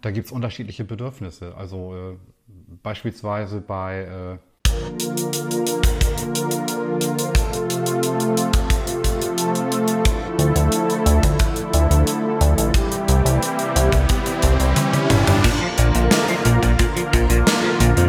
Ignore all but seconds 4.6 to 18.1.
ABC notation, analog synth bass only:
X:1
M:4/4
L:1/16
Q:1/4=89
K:Bblyd
V:1 name="Analog synth bass" clef=bass
z16 | z16 | z2 D,, D,, z2 D,, D,, z2 D,, D,, z2 D,, A,,, | z2 C,, C,, z2 C,, C,, z2 C,, C,, z2 G,,, G,,, |
z2 B,,, B,,, z2 B,,, B,,, z2 B,,, B,,, z2 B,,, F,, |]